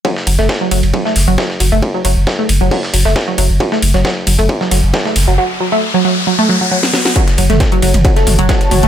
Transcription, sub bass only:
\new Staff \with { instrumentName = "Sub bass" } { \clef bass \time 4/4 \key fis \minor \tempo 4 = 135 r8 fis,,16 fis,,16 r8 fis,,16 fis,,16 r8 fis,,16 fis,,16 r8 fis,,16 fis,,16 | r8 fis,,16 fis,,16 r8 fis,,16 fis,,16 r8 fis,,16 fis,,16 r8 fis,,16 fis,,16 | r8 fis,,16 fis,,16 r8 fis,,16 fis,,16 r8 fis,,16 fis,,16 r8 fis,,16 fis,,16 | r1 |
r8 fis,,16 fis,,16 r8 fis,,16 fis,,16 r8 fis,,16 fis,,16 r8 fis,,16 fis,,16 | }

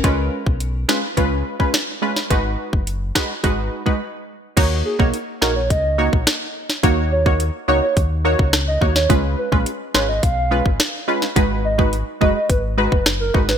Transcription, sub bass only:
\new Staff \with { instrumentName = "Sub bass" } { \clef bass \time 4/4 \key ees \minor \tempo 4 = 106 des,8 r16 ces,8. r8 des,8 r4. | aes,,8 r16 ges,,8. r8 aes,,8 r4. | ees,8 r16 ces,16 r8 bes,,8 des,8. bes,,16 r4 | ees,4~ ees,16 r16 des,16 r16 ees,8. des,8. ees,8 |
des,8 r16 bes,,16 r8 aes,,8 ces,8. aes,,16 r4 | aes,,4~ aes,,16 r16 ges,,16 r16 aes,,8. ges,,8. aes,,8 | }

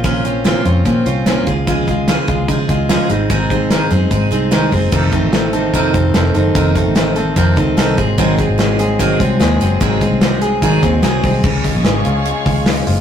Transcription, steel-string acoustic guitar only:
\new Staff \with { instrumentName = "Steel-string acoustic guitar" } { \time 4/4 \key des \major \tempo 4 = 147 <bes, f c' des' f'>8 <c' des' f'>8 <bes, f c' des' f'>8 <c' des' f'>8 <f c' des' f'>8 <c' des' f'>8 <bes, f c' des' f'>8 <aes f' aes'>8 | <des f aes f' aes'>8 <aes f' aes'>8 <des f aes f' aes'>8 <aes f' aes'>8 <f aes f' aes'>8 <aes f' aes'>8 <des f aes f' aes'>8 <aes c' ees' aes'>8 | <aes, ees aes c' ees' aes'>8 <aes c' ees' aes'>8 <aes, ees aes c' ees' aes'>8 <aes c' ees' aes'>8 <aes c' ees' aes'>8 <aes c' ees' aes'>8 <aes, ees aes c' ees' aes'>8 <aes c' ees' aes'>8 | <f, c ees c' ees' a'>8 <ees c' ees' a'>8 <ees c' ees' a'>8 <ees c' ees' a'>8 <f, c ees c' ees' a'>8 <ees c' ees' a'>8 <ees c' ees' a'>8 <ees c' ees' a'>8 |
<f, c ees c' ees' a'>8 <ees c' ees' a'>8 <ees c' ees' a'>8 <ees c' ees' a'>8 <f, c ees c' ees' a'>8 <ees c' ees' a'>8 <ees c' ees' a'>8 <ges aes c' aes'>8 | <aes, ees ges aes c' aes'>8 <ges aes c' aes'>8 <ges aes c' aes'>8 <ges aes c' aes'>8 <aes, ees ges aes c' aes'>8 <ges aes c' aes'>8 <ges aes c' aes'>8 <ges aes c' aes'>8 | <aes, ees ges aes c' aes'>8 <ges aes c' aes'>8 <ges aes c' aes'>8 <ges aes c' aes'>8 <aes, ees ges aes c' aes'>8 <ges aes c' aes'>8 <ges aes c' aes'>8 <ges aes c' aes'>8 | r1 | }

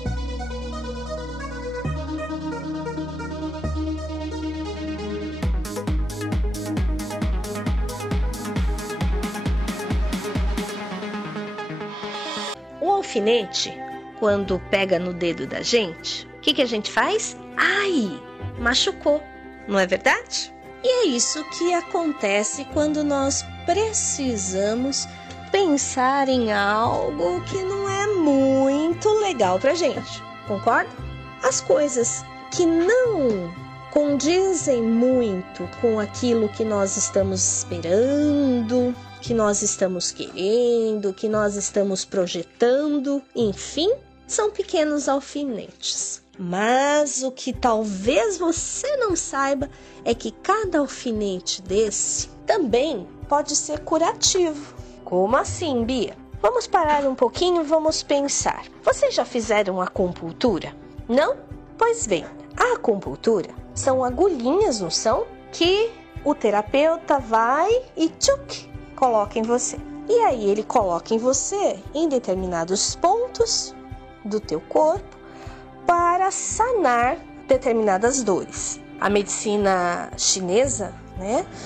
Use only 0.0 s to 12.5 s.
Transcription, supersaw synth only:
\new Staff \with { instrumentName = "Supersaw synth" } { \time 4/4 \key gis \minor \tempo 4 = 134 fis''16 b'16 b'16 fis''16 b'16 b'16 dis''16 b'16 b'16 dis''16 b'16 b'16 cis''16 b'16 b'16 b'16 | dis''16 dis'16 dis'16 dis''16 dis'16 dis'16 ais'16 dis'16 dis'16 ais'16 dis'16 dis'16 ais'16 dis'16 dis'16 dis'16 | dis''16 dis'16 dis'16 dis''16 dis'16 dis'16 ais'16 dis'16 dis'16 gis'16 dis'16 dis'16 gis'16 dis'16 dis'16 dis'16 | b'16 dis'16 dis'16 b'16 dis'16 dis'16 gis'16 dis'16 dis'16 gis'16 dis'16 dis'16 fis'16 dis'16 dis'16 dis'16 |
dis''16 gis'16 gis'16 dis''16 gis'16 gis'16 b'16 gis'16 gis'16 b'16 gis'16 gis'16 ais'16 gis'16 gis'16 gis'16 | gis''16 gis'16 gis'16 gis''16 gis'16 gis'16 dis''16 gis'16 gis'16 dis''16 gis'16 gis'16 dis''16 gis'16 gis'16 gis'16 | r1 | }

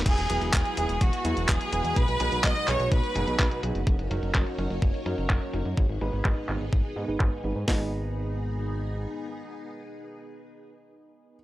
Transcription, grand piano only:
\new Staff \with { instrumentName = "Grand piano" } { \time 4/4 \key gis \minor \tempo 4 = 126 r8 <fis b e' gis'>4 <fis b e' gis'>16 r8. <fis b e' gis'>4 <b, fis b e' gis'>16 r16 | r8 <b, fis b dis' gis'>4 <b, fis b dis' gis'>16 r8. <b, fis b dis' gis'>4 <fis b dis' gis'>16 r16 | r8 <fis cis' dis' ais'>4 <fis cis' dis' ais'>16 r8. <fis cis' dis' ais'>4 <fis cis' dis' ais'>16 r16 | r8 <gis, gis b dis' b'>4 <gis, gis b dis' b'>16 r8. <gis, gis b dis' b'>16 <gis, gis b dis' b'>8. <gis, gis b dis' b'>16 r16 |
<b dis' gis' dis''>1~ | <b dis' gis' dis''>1 | }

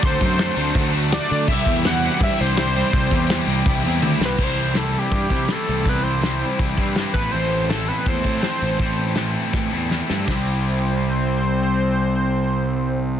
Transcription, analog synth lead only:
\new Staff \with { instrumentName = "Analog synth lead" } { \time 4/4 \key c \lydian \tempo 4 = 163 c''8 c''2 r8 d''4 | e''4 fis''4 e''8 c''8 c''8 c''8~ | c''4. r2 b'8 | c''4 a'8 g'4. a'4 |
b'8 c''4. r4. b'8 | c''4 a'8 b'8 c''2~ | c''2. r4 | c''1~ |
c''1 | }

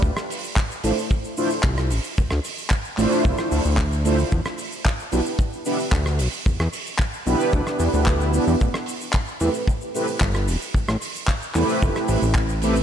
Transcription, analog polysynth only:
\new Staff \with { instrumentName = "Analog polysynth" } { \time 4/4 \key d \dorian \tempo 4 = 112 r4. <a d' e' f' c''>16 r8. <a d' e' f' c''>16 r4 r16 | r4. <a d' e' f' c''>4~ <a d' e' f' c''>16 r8. <a d' e' f' c''>16 r16 | r4. <b d' e' g' b'>16 r8. <b d' e' g' b'>16 r4 r16 | r4. <b d' e' g' b'>4~ <b d' e' g' b'>16 <b d' e' g' b'>8. <b d' e' g' b'>16 <b d' e' g' b'>16 |
r4. <a c' e' g' b'>16 r8. <a c' e' g' b'>16 r4 r16 | r4. <a c' e' g' b'>4~ <a c' e' g' b'>16 r8. <a c' e' g' b'>16 r16 | }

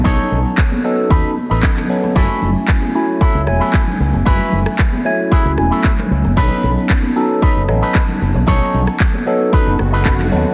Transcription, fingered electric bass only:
\new Staff \with { instrumentName = "Fingered electric bass" } { \clef bass \time 4/4 \key b \mixolydian \tempo 4 = 114 b,,16 r16 b,,16 r4 r16 dis,16 r8 a,,16 r4 | fis,,16 r16 fis,,16 r4. cis,16 e,,16 r8. cis,16 fis,,16 | fis,,16 r16 fis,,16 r4. cis,16 e,,16 r8. cis,16 fis,,16 | b,,16 r16 b,,16 r4. fis,,16 a,,16 r8. fis,,16 b,,16 |
b,,16 r16 b,,16 r4. fis,,16 fis,,4 dis,16 r16 | }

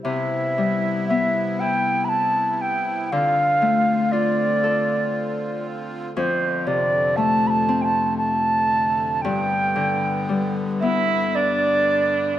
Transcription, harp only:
\new Staff \with { instrumentName = "Harp" } { \clef bass \time 3/4 \key c \major \tempo 4 = 58 c8 g8 b8 e'4. | d8 a8 f'8 a'4. | f,8 c8 a8 c'4. | g,8 d8 g8 b4. | }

